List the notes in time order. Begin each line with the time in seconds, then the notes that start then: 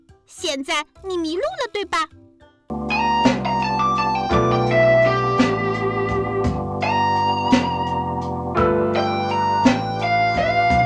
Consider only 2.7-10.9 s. Already playing: D2 A3 B3 D4 F4 G4 B4 D5
2.88 A#5, closed hi-hat
3.23 C2, snare, closed hi-hat
3.46 A#5
3.60 A5, closed hi-hat
3.79 D6
3.95 A5, closed hi-hat
4.15 G5
4.29 B1 A3 B3 D4 F4 G4 B4 D5, kick, closed hi-hat
4.34 D6
4.52 G5
4.66 closed hi-hat
4.71 E5
5.02 closed hi-hat
5.06 G4
5.38 A1, snare, closed hi-hat
5.74 closed hi-hat
6.09 kick, closed hi-hat
6.44 G1, kick, closed hi-hat
6.80 A#5, closed hi-hat
7.16 closed hi-hat
7.50 F1, snare, closed hi-hat
7.86 closed hi-hat
8.21 closed hi-hat
8.54 G1 A3 D4 F4 B4 E6, kick, closed hi-hat
8.59 G4 B4
8.93 G5, closed hi-hat
9.29 A#5, closed hi-hat
9.63 A1, snare, closed hi-hat
9.68 G5
9.99 closed hi-hat
10.03 F5
10.35 kick, snare, closed hi-hat
10.39 F5
10.70 B1, kick, closed hi-hat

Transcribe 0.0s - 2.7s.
现在你迷路了，对吧？”